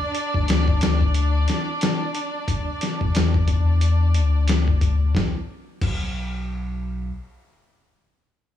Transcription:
Already playing: violin section D4 D5
0.15 closed hi-hat
0.34 sub bass D2, kick
0.48 snare, closed hi-hat
0.68 kick
0.81 sub bass D2, snare, closed hi-hat
1.01 kick
1.14 closed hi-hat
1.48 snare, closed hi-hat
1.81 snare, closed hi-hat
2.15 closed hi-hat
2.48 kick, closed hi-hat
2.81 snare, closed hi-hat
3.01 sub bass E2, kick
3.15 snare, closed hi-hat
3.34 kick
3.48 sub bass E2, kick, closed hi-hat
3.81 closed hi-hat
4.14 sub bass D2, closed hi-hat
4.48 snare, closed hi-hat
4.68 kick
4.81 kick, closed hi-hat
5.15 sub bass B1, kick, snare
5.82 sub bass B1, kick, crash

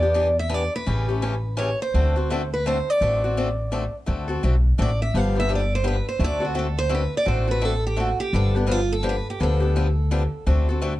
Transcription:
Already playing: upright bass E2, steel-string acoustic guitar D5
0.02 steel-string acoustic guitar B3 D4 G4
0.14 steel-string acoustic guitar E3 B3 D4 G4
0.39 steel-string acoustic guitar E5
0.49 steel-string acoustic guitar E3 B3 D4 G4
0.54 steel-string acoustic guitar D5
0.76 steel-string acoustic guitar B4
0.86 upright bass A1, steel-string acoustic guitar C#3 E3 A3 C#4 G4
1.08 steel-string acoustic guitar A3 C#4 G4
1.22 steel-string acoustic guitar C#3 E3 A3 C#4 G4
1.57 steel-string acoustic guitar C#3 E3 A3 C#4 G4 C#5
1.82 steel-string acoustic guitar C5
1.94 upright bass D2, steel-string acoustic guitar D3 A3 C4 F#4 A4
2.16 steel-string acoustic guitar C4 F#4 A4
2.30 steel-string acoustic guitar D3 A3 C4 F#4 A4
2.54 steel-string acoustic guitar B4
2.66 steel-string acoustic guitar D3 A3 C4 F#4 A4 C5
2.90 steel-string acoustic guitar D5
3.01 upright bass A1, steel-string acoustic guitar D3 A3 C4 F#4 A4
3.24 steel-string acoustic guitar C4 F#4 A4
3.37 steel-string acoustic guitar D3 A3 C4 F#4 A4
3.72 steel-string acoustic guitar D3 A3 C4 F#4 A4
4.06 upright bass D2, steel-string acoustic guitar D3 A3 C4 F#4 A4
4.28 steel-string acoustic guitar C4 F#4 A4
4.43 upright bass B1, steel-string acoustic guitar D3 A3 C4 F#4 A4
4.78 upright bass A1, steel-string acoustic guitar D3 A3 C4 F#4 A4 D5
5.02 steel-string acoustic guitar E5
5.14 upright bass G1, steel-string acoustic guitar D3 F3 B3 D4 G4 F5
5.35 steel-string acoustic guitar B3 D4 G4
5.40 steel-string acoustic guitar E5
5.49 steel-string acoustic guitar D3 F3 B3 D4 G4
5.55 steel-string acoustic guitar D5
5.75 steel-string acoustic guitar C5
5.84 steel-string acoustic guitar D3 F3 B3 D4 G4 B4
6.09 steel-string acoustic guitar C5
6.19 upright bass D2, steel-string acoustic guitar D3 A3 C4 F#4 A4
6.24 steel-string acoustic guitar D5
6.40 steel-string acoustic guitar C4 F#4 A4
6.45 steel-string acoustic guitar F#4
6.55 steel-string acoustic guitar D3 A3 C4 F#4 A4
6.79 steel-string acoustic guitar C5
6.89 steel-string acoustic guitar D3 A3 C4 F#4 A4
6.95 steel-string acoustic guitar B4
7.17 steel-string acoustic guitar D5
7.25 upright bass A1, steel-string acoustic guitar D3 A3 C4 F#4 A4 C5
7.47 steel-string acoustic guitar C4 F#4 A4 B4
7.61 steel-string acoustic guitar D3 A3 C4 F#4 A4
7.87 steel-string acoustic guitar G4
7.96 steel-string acoustic guitar D3 A3 C4 F#4 A4
8.20 steel-string acoustic guitar G4
8.33 upright bass G1, steel-string acoustic guitar D3 F3 B3 D4 G4 A4
8.55 steel-string acoustic guitar B3 D4 G4
8.67 steel-string acoustic guitar D3 F3 B3 D4 G4
8.71 steel-string acoustic guitar F4
8.92 steel-string acoustic guitar A4
9.03 steel-string acoustic guitar D3 F3 B3 D4 G4
9.09 steel-string acoustic guitar B4
9.30 steel-string acoustic guitar G4
9.40 upright bass D2, steel-string acoustic guitar D3 F3 B3 D4 G4 A4
9.60 steel-string acoustic guitar B3 D4 G4
9.76 steel-string acoustic guitar D3 F3 B3 D4 G4
10.11 steel-string acoustic guitar D3 F3 B3 D4 G4
10.46 upright bass D2, steel-string acoustic guitar D3 A3 C4 F#4 A4
10.69 steel-string acoustic guitar C4 F#4 A4
10.81 steel-string acoustic guitar D3 A3 C4 F#4 A4

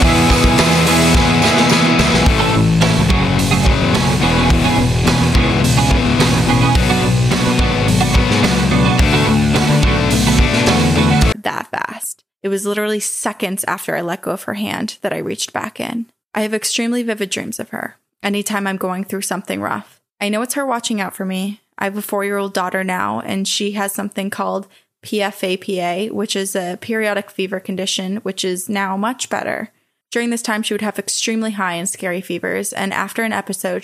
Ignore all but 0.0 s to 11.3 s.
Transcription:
Already playing: transistor combo organ B4
0.00 overdriven electric guitar E2 B2 E3 G#3 B3 G#4, fingered electric bass E2, clean electric guitar E3 B3 E4 G#4, transistor combo organ E5 G#5 E6, kick, open hi-hat, tambourine
0.17 tambourine
0.28 overdriven electric guitar E2 B2 E3 G#3 B3 G#4, clean electric guitar E3 B3 E4 G#4, kick, open hi-hat, tambourine
0.44 fingered electric bass B1, kick, tambourine
0.57 overdriven electric guitar E2 B2 E3 G#3 B3 G#4, fingered electric bass E2, clean electric guitar E3 B3 E4 G#4, snare, open hi-hat, tambourine
0.73 tambourine
0.86 overdriven electric guitar E2 B2 E3 G#3 B3 G#4, clean electric guitar E3 B3 E4 G#4, open hi-hat, tambourine
1.00 tambourine
1.13 overdriven electric guitar E2 B2 E3 G#3 B3 G#4, clean electric guitar E3 B3 E4 G#4, kick, snare
1.41 overdriven electric guitar E2 B2 E3 G#3 B3 G#4, clean electric guitar E3 B3 E4 G#4, snare, tambourine
1.57 snare, tambourine
1.69 overdriven electric guitar E2 B2 E3 G#3 B3 G#4, clean electric guitar E3 B3 E4 G#4, snare, tambourine
1.97 fingered electric bass C#2, overdriven electric guitar E2 B2 E3 G#3 B3 G#4, clean electric guitar E3 B3 E4 G#4, snare, tambourine
2.12 fingered electric bass B1, snare, tambourine
2.26 fingered electric bass A1, overdriven electric guitar A2 E3 A3, kick, open hi-hat
2.39 clean electric guitar A3 C#4 E4 A4
2.53 fingered electric bass A1, overdriven electric guitar A2 E3
2.81 overdriven electric guitar A2 E3, clean electric guitar A3 C#4 E4 A4, snare, open hi-hat
2.98 fingered electric bass C#2
3.09 fingered electric bass F#1, overdriven electric guitar F#2 C#3 F#3, clean electric guitar F#3 A3 C#4 G#4, kick
3.25 muted clean electric guitar stroke
3.37 overdriven electric guitar F#2 C#3, muted clean electric guitar stroke, open hi-hat
3.51 clean electric guitar F#3 A3 C#4 G#4
3.64 overdriven electric guitar F#2 C#3 F#3, kick
3.82 fingered electric bass E2
3.92 fingered electric bass B1, overdriven electric guitar F#2 C#3, clean electric guitar F#3 A3 C#4 G#4, snare, open hi-hat
4.20 fingered electric bass E1, overdriven electric guitar E2 B2 E3, clean electric guitar E3 B3 C#4 G#4
4.36 clean electric guitar E3 B3 C#4 G#4
4.49 overdriven electric guitar E2 B2 E3, kick, open hi-hat
4.64 clean electric guitar E3 B3 C#4 G#4
4.77 fingered electric bass E1, overdriven electric guitar E2 B2
5.05 overdriven electric guitar E2 B2, clean electric guitar E3 B3 C#4 G#4, snare, open hi-hat
5.21 fingered electric bass E2
5.33 fingered electric bass C#2, overdriven electric guitar E2 B2 E3, clean electric guitar E3 B3 C#4 G#4, kick
5.50 muted clean electric guitar stroke
5.60 overdriven electric guitar E2 B2, muted clean electric guitar stroke, open hi-hat
5.77 clean electric guitar E3 B3 C#4 G#4
5.89 overdriven electric guitar E2 B2 E3, kick
6.05 fingered electric bass C#2
6.18 fingered electric bass A1, overdriven electric guitar E2 B2, clean electric guitar E3 B3 C#4 G#4, snare, open hi-hat
6.46 overdriven electric guitar E2 B2, clean electric guitar E3 B3 C#4 G#4
6.61 clean electric guitar E3 B3 C#4 G#4
6.75 fingered electric bass B1, overdriven electric guitar B2 F#3 B3, kick, open hi-hat
6.90 clean electric guitar F#3 B3 D4 F#4
7.03 fingered electric bass B1, overdriven electric guitar B2 F#3
7.31 overdriven electric guitar B2 F#3, clean electric guitar F#3 B3 D4 F#4, snare, open hi-hat
7.46 fingered electric bass B2
7.58 fingered electric bass G#1, overdriven electric guitar B2 F#3 B3, clean electric guitar F#3 B3 D4 F#4, kick
7.73 muted clean electric guitar stroke
7.87 overdriven electric guitar B2 F#3, muted clean electric guitar stroke, open hi-hat
8.01 clean electric guitar F#3 B3 D4 F#4
8.14 overdriven electric guitar B2 F#3 B3, kick
8.30 fingered electric bass G#2, snare
8.42 fingered electric bass C#2, overdriven electric guitar B2 F#3, clean electric guitar F#3 B3 D4 F#4, snare, open hi-hat
8.70 overdriven electric guitar B2 F#3, clean electric guitar F#3 B3 D4 F#4
8.85 clean electric guitar F#3 B3 D4 F#4
8.98 fingered electric bass D2, overdriven electric guitar D3 A3 D4, kick, open hi-hat
9.13 clean electric guitar D3 A3 B3 F#4
9.28 fingered electric bass D2, overdriven electric guitar D3 A3
9.54 overdriven electric guitar D3 A3, clean electric guitar D3 A3 B3 F#4, snare, open hi-hat
9.69 fingered electric bass D3
9.82 fingered electric bass B1, clean electric guitar D3 A3 B3 F#4, overdriven electric guitar D3 A3 D4, kick
9.97 muted clean electric guitar stroke
10.10 overdriven electric guitar D3 A3, muted clean electric guitar stroke, open hi-hat
10.27 clean electric guitar D3 A3 B3 F#4
10.39 overdriven electric guitar D3 A3 D4, kick
10.53 fingered electric bass B2, snare
10.66 fingered electric bass E2, overdriven electric guitar D3 A3, clean electric guitar D3 A3 B3 F#4, snare, open hi-hat
10.96 overdriven electric guitar D3 A3, clean electric guitar D3 A3 B3 F#4
11.10 clean electric guitar D3 A3 B3 F#4
11.20 fingered electric bass A1, overdriven electric guitar A2 E3, transistor combo organ C#5 E5 A5 E6, kick, open hi-hat, tambourine
11.24 overdriven electric guitar A3

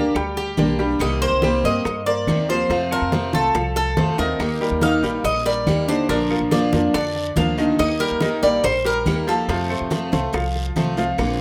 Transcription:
Already playing: upright bass D2, grand piano A#3 A#4 D5, steel-string acoustic guitar A#3 D4 G4, cuban tres G4
0.15 upright bass D2, grand piano G3 G4 G5, muted steel-string acoustic guitar stroke, high bongo, high conga, claves
0.36 cuban tres G4, high bongo, high conga
0.57 upright bass B1, steel-string acoustic guitar D3 G3 A#3 D4 G4, grand piano A#3 A#4 D5, high bongo, low bongo, high conga
0.79 grand piano G3 G4 G5, steel-string acoustic guitar A#3 D4 G4, high bongo
0.99 upright bass C2, steel-string acoustic guitar C3 D#3 A#3 C4 G4, cuban tres D#5, high bongo, high conga, claves
1.21 grand piano A#3 A#4 C5, cuban tres C5, high conga
1.32 upright bass C2
1.42 steel-string acoustic guitar C3 D#3 A#3 C4 G4, grand piano G3 G4 G5, high bongo, high conga
1.63 upright bass G2, grand piano A#3 A#4 C5, steel-string acoustic guitar A#3 C4 G4, cuban tres D#5, high bongo, high conga
1.85 upright bass G2, muted steel-string acoustic guitar stroke, high bongo, high conga, claves
2.06 grand piano A#3 A#4 C5, cuban tres D5, high bongo, high conga
2.27 upright bass D#2, steel-string acoustic guitar C3 D#3 A#3 C4 G4, high bongo, low bongo, high conga, claves
2.49 grand piano F3 F4 F5, steel-string acoustic guitar A#3 C4 G4, cuban tres C5, high bongo, high conga
2.69 upright bass F2, steel-string acoustic guitar C3 F3 A3 C4 F4, grand piano F3 F4 F5, high bongo, high conga
2.91 grand piano C4 C5 A5, cuban tres A#4, high conga, claves
3.01 upright bass F2
3.12 steel-string acoustic guitar C3 F3 A3 C4 F4, high bongo, high conga
3.33 upright bass C2, grand piano A3 A4 C5, steel-string acoustic guitar A3 C4 F4, cuban tres A4, high bongo, high conga
3.54 upright bass C2, grand piano F3 F4 F5, muted steel-string acoustic guitar stroke, high bongo, high conga, claves
3.76 cuban tres A4, high bongo, high conga
3.97 upright bass F2, steel-string acoustic guitar C3 F3 A3 C4 F4, grand piano A3 A4 C5, high bongo, high conga
4.18 upright bass D#2, grand piano D#3 D#4 D#5, steel-string acoustic guitar A3 C4 F4, cuban tres A#4, low bongo, high conga
4.39 upright bass D#2, steel-string acoustic guitar D#3 A#3 D#4 G4, high bongo, high conga, long guiro, claves
4.60 grand piano G3 G4 A#4, high conga
4.71 upright bass D#2
4.81 steel-string acoustic guitar D#3 A#3 D#4 G4, grand piano D#3 D#4 D#5, cuban tres F5, high bongo, high conga, short guiro
5.03 upright bass A#1, grand piano G3 G4 A#4, steel-string acoustic guitar A#3 D#4 G4, high bongo, high conga, short guiro
5.24 upright bass A#1, cuban tres D#5, muted steel-string acoustic guitar stroke, high bongo, high conga, long guiro, claves
5.45 grand piano G3 G4 A#4, cuban tres D5, high bongo, high conga
5.67 upright bass D#2, steel-string acoustic guitar D#3 A#3 D#4 G4, high bongo, low bongo, high conga, short guiro, claves
5.88 grand piano D3 D4 D5, steel-string acoustic guitar A#3 D#4 G4, cuban tres C5, high bongo, high conga, short guiro
6.09 upright bass A#1, grand piano D3 D4 D5, steel-string acoustic guitar F3 A#3 D4 F4, cuban tres A#4, high bongo, high conga, long guiro
6.30 grand piano F3 F4 A#4, high conga, claves
6.41 upright bass A#1
6.51 steel-string acoustic guitar F3 A#3 D4 F4, cuban tres D5, high bongo, high conga, short guiro
6.73 upright bass F2, grand piano F3 F4 A#4, steel-string acoustic guitar A#3 D4 F4, high bongo, high conga, short guiro
6.94 upright bass F2, grand piano D3 D4 D5, cuban tres D5, muted steel-string acoustic guitar stroke, high bongo, high conga, long guiro, claves
7.15 high bongo, high conga
7.36 upright bass D2, steel-string acoustic guitar F3 A#3 D4 F4, grand piano F3 F4 A#4, cuban tres F5, high bongo, low bongo, high conga, short guiro
7.57 grand piano D#3 D#4 D#5, steel-string acoustic guitar A#3 D4 F4, high bongo, high conga, short guiro
7.79 upright bass D#2, steel-string acoustic guitar D#3 A#3 D#4 G4, cuban tres D#5, high bongo, high conga, long guiro, claves
8.00 grand piano G3 G4 A#4, cuban tres A#4, high conga
8.11 upright bass D#2
8.21 grand piano D#3 D#4 D#5, steel-string acoustic guitar D#3 A#3 D#4 G4, high bongo, high conga, short guiro
8.42 upright bass A#1, grand piano G3 G4 A#4, steel-string acoustic guitar A#3 D#4 G4, cuban tres D5, high bongo, high conga, short guiro
8.63 upright bass A#1, cuban tres C5, muted steel-string acoustic guitar stroke, high bongo, high conga, long guiro, claves
8.84 grand piano G3 G4 A#4, cuban tres A#4, high bongo, high conga
9.06 upright bass D#2, steel-string acoustic guitar D#3 A#3 D#4 G4, high bongo, low bongo, high conga, short guiro, claves
9.27 grand piano F3 F4 F5, steel-string acoustic guitar A#3 D#4 G4, cuban tres A4, high bongo, high conga, short guiro
9.48 upright bass F2, steel-string acoustic guitar C3 F3 A3 C4 F4, grand piano F3 F4 F5, high bongo, high conga, long guiro
9.70 grand piano A3 A4 C5, high conga, claves
9.81 upright bass F2
9.90 steel-string acoustic guitar C3 F3 A3 C4 F4, high bongo, high conga, short guiro
10.12 upright bass C2, grand piano A3 A4 C5, steel-string acoustic guitar A3 C4 F4, high bongo, high conga, short guiro
10.33 upright bass C2, grand piano F3 F4 F5, muted steel-string acoustic guitar stroke, high bongo, high conga, long guiro, claves
10.55 high bongo, high conga
10.76 upright bass C2, steel-string acoustic guitar C3 F3 A3 C4 F4, grand piano A3 A4 C5, high bongo, high conga, short guiro
10.97 grand piano F3 F4 F5, steel-string acoustic guitar A3 C4 F4, low bongo, high conga, short guiro
11.18 upright bass A#1, steel-string acoustic guitar D3 A#3 C4 F4, high bongo, high conga, long guiro, claves

